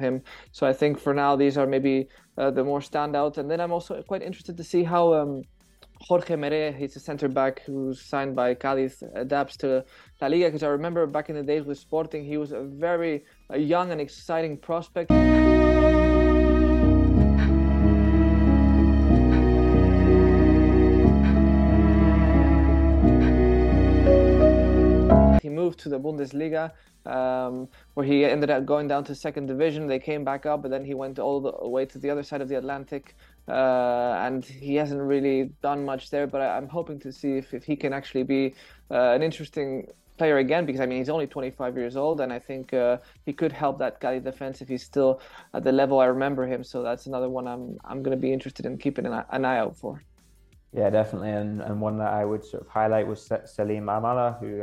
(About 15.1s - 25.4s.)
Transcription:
Already playing: D#4 D#5
15.10 B1 F#3 D#4
15.45 F#4
15.79 D#5
16.13 F#4
16.48 D#4
16.83 F#2
17.15 C#2 E3 G#3 E4 D#5
17.48 E4
17.81 G#2
18.13 E4
18.47 C#4
18.78 E4
19.09 B1 D#3 F#3 D#4
19.42 F#4
19.74 F#2
20.07 F#4
20.39 D#4
20.72 F#4
21.02 C#2 E3 G#3 E4
21.36 E4
21.68 G#2
22.01 E4
22.34 C#4
22.68 E4
23.01 B1 D#3 F#3 F#4 D#5
23.38 F#4
23.72 F#2
24.06 F#4 C#5
24.40 D#4 D#5
24.76 F#4
25.10 C#2 G#3 C#4 C#5 E5

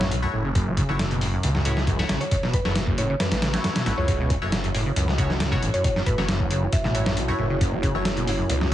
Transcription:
Already playing: A1
0.00 F#2 C#5, snare
0.11 B1 C#3, closed hi-hat
0.22 F#2 A3 E4 F#4 C#5
0.33 F#1 A2
0.45 C#3
0.55 F#2, kick, closed hi-hat
0.67 A3
0.77 C#3, kick, closed hi-hat
0.89 F#1 F#3 A3 E4 F#4 C#5
0.99 F#2, snare, closed hi-hat
1.11 B2, closed hi-hat
1.21 F#2, open hi-hat
1.34 F#2
1.43 C#2 C#3, closed hi-hat
1.55 F#2, snare
1.65 A2 A3 E4 F#4 C#5, closed hi-hat
1.77 C#3, snare
1.87 F#2, kick, closed hi-hat
1.99 A3 E4 F#4 C#5, snare
2.09 A1 C#3, snare, closed hi-hat
2.21 F#3 C#5, closed hi-hat
2.31 F#2 C#5, kick, closed hi-hat
2.43 B2, snare
2.54 F#2 B4, kick, closed hi-hat
2.65 F#1 F#2 A3 E4 F#4 C#5, snare
2.76 C#3, snare, closed hi-hat
2.87 F#2, kick
2.98 A2 C#5, closed hi-hat
3.10 C#3 C#5
3.20 F#2 B4, snare, closed hi-hat
3.32 A1 A3 B4, snare, closed hi-hat
3.42 C#3, snare, closed hi-hat
3.53 F#3 A3 E4 F#4 C#5, snare, closed hi-hat
3.64 F#2, snare, closed hi-hat
3.76 B2, snare, closed hi-hat
3.86 A1 F#2 A3 E4 F#4 C#5, snare, closed hi-hat
3.98 C#2 F#2 C#5
4.08 F#2 A3 E4 F#4 C#5, kick, closed hi-hat
4.20 B2
4.30 F#2, kick, closed hi-hat
4.42 F#1 F#2 A3 E4 F#4 C#5
4.52 C#3, snare, closed hi-hat
4.64 F#2, closed hi-hat
4.74 A2, open hi-hat
4.86 C#3
4.96 C#2 F#2, closed hi-hat
5.08 A3, snare
5.18 C#3 A3 E4 F#4 C#5, kick, closed hi-hat
5.30 F#3, snare
5.40 F#2, snare, closed hi-hat
5.52 B2 A3 E4 F#4 C#5, kick
5.62 A1 F#2, closed hi-hat
5.74 F#2 C#5, closed hi-hat
5.84 C#3 C#5, kick, closed hi-hat
5.96 F#2, snare
6.06 A2 B4, kick, closed hi-hat
6.18 F#1 C#3 A3 E4 F#4 C#5, snare
6.28 F#2, snare, closed hi-hat
6.40 A3, kick
6.51 C#3, closed hi-hat
6.62 F#3
6.73 F#2 E5, kick, closed hi-hat
6.84 A1 B2 E5, snare
6.94 F#2 A3 E4 F#4 C#5, closed hi-hat
7.06 F#2 C#5, snare
7.16 B1 C#3, closed hi-hat
7.28 F#2 A3 E4 F#4 C#5
7.38 F#1 A2
7.50 C#3
7.60 F#2, kick, closed hi-hat
7.72 A3
7.82 C#3, kick, closed hi-hat
7.94 F#1 F#3 A3 E4 F#4 C#5
8.05 F#2, snare, closed hi-hat
8.16 B2, closed hi-hat
8.27 F#2, open hi-hat
8.38 F#2
8.49 C#2 C#3, closed hi-hat
8.61 F#2, snare

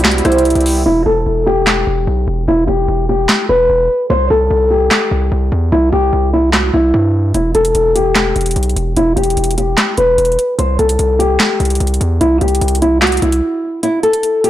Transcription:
Already playing: C2 B2 C3 G3 E4
0.05 F#4, snare, clap, closed hi-hat
0.11 closed hi-hat
0.18 closed hi-hat
0.25 C2 E4 C5, cross-stick, closed hi-hat
0.32 closed hi-hat
0.38 closed hi-hat
0.45 closed hi-hat
0.50 closed hi-hat
0.55 C2, closed hi-hat
0.60 closed hi-hat
0.66 open hi-hat
0.86 E1 E4
1.06 E1 A4
1.26 E1
1.47 G4
1.67 snare, clap
1.87 E1
2.07 B1
2.27 E1
2.48 E1 E4
2.67 E1 G4
2.88 E1
3.09 G4
3.29 snare, clap
3.49 E1 B4
3.69 E1
4.10 C2 C5
4.30 C2 A4
4.50 C2
4.71 G4
4.91 snare, clap
5.11 C2
5.32 C2
5.52 E2
5.72 C2 E4
5.92 C2 G4
6.13 C2
6.33 E4
6.53 F#4, snare, clap
6.74 C2 E4
6.94 G2
7.34 E1 E4, closed hi-hat
7.55 E1 A4, closed hi-hat
7.65 closed hi-hat
7.75 E1, closed hi-hat
7.95 G4, closed hi-hat
8.15 snare, clap, closed hi-hat
8.36 E1, closed hi-hat
8.41 closed hi-hat
8.46 closed hi-hat
8.51 closed hi-hat
8.56 B1, closed hi-hat
8.63 closed hi-hat
8.69 closed hi-hat
8.76 E1, closed hi-hat
8.96 E1 E4, closed hi-hat
9.16 E1 G4, closed hi-hat
9.24 closed hi-hat
9.30 closed hi-hat
9.37 E1, closed hi-hat
9.44 closed hi-hat
9.51 closed hi-hat
9.58 G4, closed hi-hat
9.78 snare, clap, closed hi-hat
9.97 E1 B4, closed hi-hat
10.18 E1, closed hi-hat
10.25 closed hi-hat
10.32 closed hi-hat
10.39 closed hi-hat
10.58 C2 C5, closed hi-hat
10.79 C2 A4, closed hi-hat
10.89 closed hi-hat
10.99 C2, closed hi-hat
11.19 G4, closed hi-hat
11.40 snare, clap, closed hi-hat
11.60 C2, closed hi-hat
11.65 closed hi-hat
11.70 closed hi-hat
11.75 closed hi-hat
11.80 C2, closed hi-hat
11.87 closed hi-hat
11.94 closed hi-hat
12.01 E2, closed hi-hat
12.21 C2 E4, closed hi-hat
12.41 C2 G4, closed hi-hat
12.48 closed hi-hat
12.55 closed hi-hat
12.61 C2, closed hi-hat
12.68 closed hi-hat
12.75 closed hi-hat
12.82 E4, closed hi-hat
13.02 F#4, snare, clap, closed hi-hat
13.07 closed hi-hat
13.12 closed hi-hat
13.17 closed hi-hat
13.22 C2 E4, closed hi-hat
13.32 closed hi-hat
13.83 E4, closed hi-hat
14.03 A4, closed hi-hat
14.13 closed hi-hat
14.23 closed hi-hat
14.44 G4, closed hi-hat

